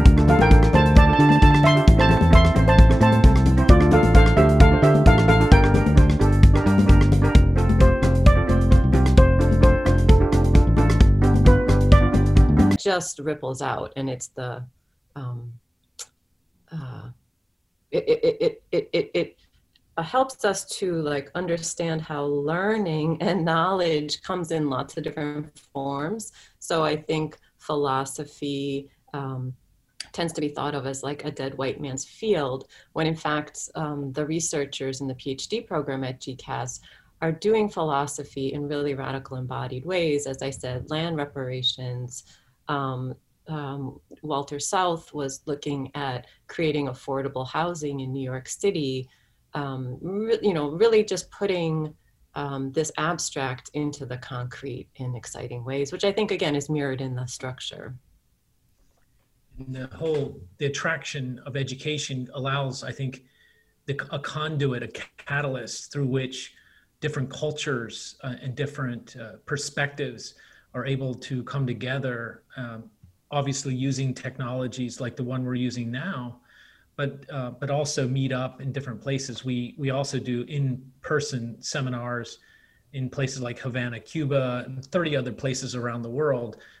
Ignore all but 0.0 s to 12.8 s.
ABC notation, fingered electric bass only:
X:1
M:4/4
L:1/16
Q:1/4=132
K:Dm
V:1 name="Fingered electric bass" clef=bass
D,,3 A,,,3 D,,4 D,2 D,4 | A,,,3 E,,3 A,,,4 A,,2 C,,4 | D,,3 A,,,3 D,,4 D,2 A,,,4 | G,,,3 D,,3 G,,,4 G,,2 G,,,4 |
F,,,6 F,,,4 F,,,3 C,, C,,2 | F,,,6 F,,,4 F,,,3 A,,, A,,,2 | G,,,6 G,,,4 G,,,3 D,, G,,2 |]